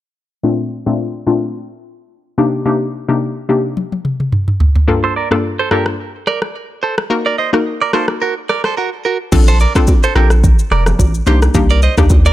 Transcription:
0.43 synth pluck A#2 A3 C4 D4 F4
0.86 synth pluck A#2 A3 C4 D4 F4
1.27 synth pluck A#2 A3 C4 D4 F4
2.38 synth pluck C3 A#3 D4 D#4 G4
2.65 synth pluck C3 A#3 D4 D#4 G4
3.08 synth pluck C3 A#3 D4 D#4 G4
3.49 synth pluck C3 A#3 D4 D#4 G4
3.77 high tom
3.92 high tom
4.05 mid tom
4.20 mid tom
4.32 mid tom
4.48 mid tom
4.60 floor tom
4.75 floor tom
4.88 synth pluck G2 A#3 D4 F4 A4
5.04 clean electric guitar A4 C5
5.16 clean electric guitar A#4 D5
5.31 synth pluck G2 A#3 D4 F4 A4, cross-stick
5.59 clean electric guitar A4 C5
5.71 synth pluck G2 A#3 D4 F4 A4, clean electric guitar G4 A#4, cross-stick
5.86 cross-stick
6.27 clean electric guitar A#4 D5, cross-stick
6.42 cross-stick
6.83 clean electric guitar A4 C5
6.98 cross-stick
7.10 synth pluck A#3 D#4 F#4 A#4
7.26 clean electric guitar A#4 D5
7.38 clean electric guitar C5 D#5
7.53 synth pluck A#3 D#4 F#4 A#4, cross-stick
7.82 clean electric guitar A#4 D5
7.93 synth pluck A#3 D#4 F#4 A#4, clean electric guitar A4 C5, cross-stick
8.08 cross-stick
8.22 clean electric guitar F#4 A#4
8.49 clean electric guitar A#4 D5, cross-stick
8.64 clean electric guitar A4 C5, cross-stick
8.77 clean electric guitar F#4 A#4
9.05 clean electric guitar F#4 A#4
9.32 sub bass A#1, synth pluck C4 D4 F4 A4, kick, crash, low conga, shaker
9.48 clean electric guitar A4 C5, shaker
9.60 clean electric guitar A#4 D5, shaker
9.75 synth pluck C4 D4 F4 A4, kick, cross-stick, shaker
9.87 kick, high bongo, shaker
10.03 clean electric guitar A4 C5, shaker
10.15 sub bass A#1, synth pluck C4 D4 F4 A4, clean electric guitar G4 A#4, cross-stick
10.30 cross-stick, shaker
10.44 kick, low conga, shaker
10.59 shaker
10.71 sub bass F1, clean electric guitar A#4 D5, cross-stick
10.86 cross-stick, low bongo, shaker
10.99 sub bass A1, kick, high bongo, low conga, shaker
11.14 shaker
11.26 sub bass C2, synth pluck A#3 D4 D#4 G4, clean electric guitar G4 C5, low bongo, shaker
11.42 cross-stick, high bongo, shaker
11.54 sub bass C2, synth pluck A#3 D4 D#4 G4, kick, low conga, shaker
11.70 clean electric guitar A#4 D5, shaker
11.82 clean electric guitar C5 D#5, shaker
11.97 sub bass D#2, synth pluck A#3 D4 D#4 G4, kick, cross-stick, shaker
12.10 kick, high bongo, shaker
12.26 clean electric guitar A#4 D5, shaker

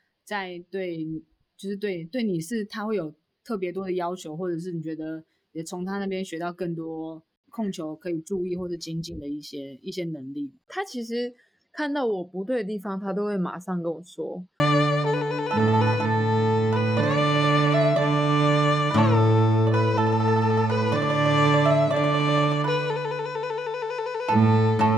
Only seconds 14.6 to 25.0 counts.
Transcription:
Already playing: cello D3, guzheng D3, pipa D5, erhu D5
15.06 erhu A4
15.14 erhu B4
15.21 erhu A4
15.31 erhu B4
15.39 erhu A4
15.46 erhu B4
15.51 cello A2, pipa A4
15.57 erhu A4, pipa A4
15.68 pipa A4
15.74 pipa A4
15.81 pipa A4, erhu B4
15.87 pipa A4
15.93 pipa B4, erhu B4
16.00 cello A2, pipa A4
16.05 erhu A4
16.73 pipa B4, erhu B4
16.97 cello D3, pipa D5, erhu D5
17.03 pipa D5
17.11 pipa D5
17.18 pipa D5
17.26 pipa D5
17.36 pipa D5
17.43 pipa D5
17.51 pipa D5
17.58 pipa D5
17.67 pipa D5
17.72 pipa D5, erhu E5
17.81 pipa D5
17.96 cello D3, pipa D5, erhu D5
18.91 guzheng A2, pipa B4
18.96 cello A2, pipa A4, erhu A4
19.67 pipa D5
19.73 erhu B4, pipa B4
19.96 cello A2, erhu A4, pipa A4
20.07 pipa A4
20.12 pipa A4
20.20 pipa A4
20.28 pipa A4
20.36 pipa A4
20.42 pipa A4
20.50 pipa A4
20.57 pipa A4
20.70 pipa B4, erhu B4
20.92 cello D3, pipa D5, erhu D5
21.02 pipa D5
21.10 pipa D5
21.15 pipa D5
21.25 pipa D5
21.31 pipa D5
21.37 pipa D5
21.45 pipa D5
21.54 pipa D5
21.65 pipa E5
21.71 erhu E5
21.91 cello D3, pipa D5, erhu D5
21.96 pipa D5
22.04 pipa D5
22.14 pipa D5
22.20 pipa D5
22.28 pipa D5
22.38 pipa D5
22.43 pipa D5
22.52 pipa D5
22.64 pipa B4, erhu B4
22.90 erhu A4
22.96 erhu B4
23.05 erhu A4
23.11 erhu B4
23.19 erhu A4
23.26 erhu B4
23.35 erhu A4
23.43 erhu B4
23.50 erhu A4
23.58 erhu B4
23.66 erhu A4
23.74 erhu B4
23.82 erhu A4
23.90 erhu B4
23.98 erhu A4
24.06 erhu B4
24.14 erhu A4
24.20 erhu B4
24.28 cello A2, pipa A4
24.33 erhu A4
24.79 guzheng A2, cello A2, pipa A4, erhu A4

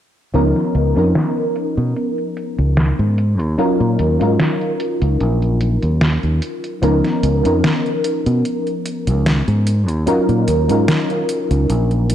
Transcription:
0.34 fingered electric bass C#2, fm electric piano F3 B3 C#4 D#4 A#4, closed hi-hat
0.56 snare, closed hi-hat
0.75 fingered electric bass C#2, closed hi-hat
0.95 fingered electric bass F2, fm electric piano F3 B3 C#4 D#4 A#4, closed hi-hat
1.15 snare, closed hi-hat
1.37 closed hi-hat
1.56 closed hi-hat
1.77 fingered electric bass B2, closed hi-hat
1.96 closed hi-hat
2.18 closed hi-hat
2.37 closed hi-hat
2.58 fingered electric bass C#2, closed hi-hat
2.77 snare, closed hi-hat
2.99 fingered electric bass G#2, closed hi-hat
3.18 closed hi-hat
3.40 fingered electric bass D#2, closed hi-hat
3.58 fm electric piano F#3 C#4 D#4 F4 A#4, muted fingered electric bass stroke, closed hi-hat
3.80 fingered electric bass A#2, closed hi-hat
3.99 fingered electric bass D#2, closed hi-hat
4.19 fingered electric bass G#2, fm electric piano F#3 C#4 D#4 F4 A#4, closed hi-hat
4.40 snare, closed hi-hat
4.61 closed hi-hat
4.80 closed hi-hat
5.02 fingered electric bass C#2, closed hi-hat
5.20 fingered electric bass A#1, closed hi-hat
5.42 closed hi-hat
5.61 closed hi-hat
5.83 fingered electric bass D#2, closed hi-hat
6.01 snare, closed hi-hat
6.23 fingered electric bass D#2, closed hi-hat
6.42 closed hi-hat
6.64 closed hi-hat
6.82 fingered electric bass C#2, fm electric piano F3 B3 C#4 D#4 A#4, closed hi-hat
7.04 snare, closed hi-hat
7.23 fingered electric bass C#2, closed hi-hat
7.43 fingered electric bass F2, fm electric piano F3 B3 C#4 D#4 A#4, closed hi-hat
7.64 snare, closed hi-hat
7.86 closed hi-hat
8.04 closed hi-hat
8.26 fingered electric bass B2, closed hi-hat
8.45 closed hi-hat
8.67 closed hi-hat
8.86 closed hi-hat
9.07 fingered electric bass C#2, closed hi-hat
9.26 snare, closed hi-hat
9.48 fingered electric bass G#2, closed hi-hat
9.67 closed hi-hat
9.88 fingered electric bass D#2, closed hi-hat
10.06 fm electric piano F#3 C#4 D#4 F4 A#4, muted fingered electric bass stroke, closed hi-hat
10.29 fingered electric bass A#2, closed hi-hat
10.48 fingered electric bass D#2, closed hi-hat
10.68 fingered electric bass G#2, fm electric piano F#3 C#4 D#4 F4 A#4, closed hi-hat
10.88 snare, closed hi-hat
11.10 closed hi-hat
11.29 closed hi-hat
11.51 fingered electric bass C#2, closed hi-hat
11.70 fingered electric bass A#1, closed hi-hat
11.91 closed hi-hat
12.10 closed hi-hat

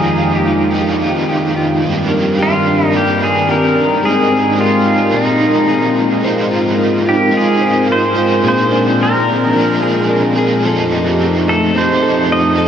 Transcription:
Already playing: analog synth pad F2 D#3 F3 G#3 G5, clean electric guitar F3 D#4 G4, overdriven electric guitar D#4 F4, pedal steel guitar G#4
0.35 pedal steel guitar G4
0.47 clean electric guitar F4
0.71 overdriven electric guitar F3 G#3, clean electric guitar D#4
0.75 overdriven electric guitar D#4 F4 G4
1.02 clean electric guitar F4
1.29 clean electric guitar G4
1.56 clean electric guitar F4
1.82 overdriven electric guitar G2 D#3 G3 A#3 D4 G4, analog synth pad G2 G3 C4 D4 A#4, clean electric guitar G2
2.09 clean electric guitar A#3, overdriven electric guitar D4 G4
2.14 overdriven electric guitar G3 A#3
2.39 pedal steel guitar F4, clean electric guitar G4
2.67 clean electric guitar D4
2.86 pedal steel guitar D#4
2.91 overdriven electric guitar G2 D#3, clean electric guitar A#3
2.95 overdriven electric guitar G3 A#3 D4, pedal steel guitar G4
2.99 overdriven electric guitar G4
3.21 clean electric guitar D4, pedal steel guitar G#4
3.49 clean electric guitar G4, pedal steel guitar A#4
3.75 clean electric guitar D4
4.03 analog synth pad G#2 G#3 G5, overdriven electric guitar G#3 C4 D#4, clean electric guitar G#3, pedal steel guitar G#4
4.31 clean electric guitar C4
4.56 overdriven electric guitar G#3 C4 D#4, clean electric guitar G4
4.61 pedal steel guitar F4, overdriven electric guitar G4
4.86 clean electric guitar D#4
5.10 overdriven electric guitar A#2 D#3 F3, clean electric guitar A#2, analog synth pad A#2 G#3 D#4
5.15 overdriven electric guitar A#3 D#4 G#4, pedal steel guitar D#4
5.41 clean electric guitar D#4
5.69 clean electric guitar G#4
5.96 clean electric guitar D#4
6.21 overdriven electric guitar G#3 D#4, clean electric guitar G#3 C5, analog synth pad C4 A#4
6.25 analog synth pad G#2 G#3 F4, overdriven electric guitar F4 C5
6.51 clean electric guitar F4
6.78 clean electric guitar D#4
7.06 clean electric guitar F4, pedal steel guitar G4
7.31 overdriven electric guitar G#3 D#4, clean electric guitar D#4
7.35 overdriven electric guitar F4 C5, pedal steel guitar G#4
7.61 clean electric guitar C5
7.88 clean electric guitar F4, pedal steel guitar C5
8.15 overdriven electric guitar F4 C5, clean electric guitar C5
8.20 overdriven electric guitar D#4
8.42 overdriven electric guitar A#2 D3 F3, clean electric guitar A#2 G#4, analog synth pad A#2 D4 A#4
8.47 overdriven electric guitar A#3 D4 G#4, pedal steel guitar C5
8.72 clean electric guitar D4
9.00 clean electric guitar A#3, pedal steel guitar A#4
9.27 clean electric guitar D4
9.53 overdriven electric guitar F3 A#3 D4, clean electric guitar F3
9.59 overdriven electric guitar G#4
9.82 clean electric guitar G#4
10.10 clean electric guitar D4
10.35 overdriven electric guitar A#3 D4 G#4, clean electric guitar G#4
10.41 overdriven electric guitar F3
10.62 analog synth pad F2 F3 A3 D#4 G4, overdriven electric guitar F3 C4, clean electric guitar F3 A4
10.68 overdriven electric guitar D#4 A4
10.93 clean electric guitar D#4
11.20 clean electric guitar C4
11.48 clean electric guitar D#4, pedal steel guitar A4
11.74 overdriven electric guitar F3 C4 D#4, clean electric guitar C4
11.78 overdriven electric guitar A4, pedal steel guitar C5
12.03 clean electric guitar A4
12.30 clean electric guitar D#4, pedal steel guitar D#5
12.55 overdriven electric guitar D#4 A4, clean electric guitar A4
12.61 overdriven electric guitar C4

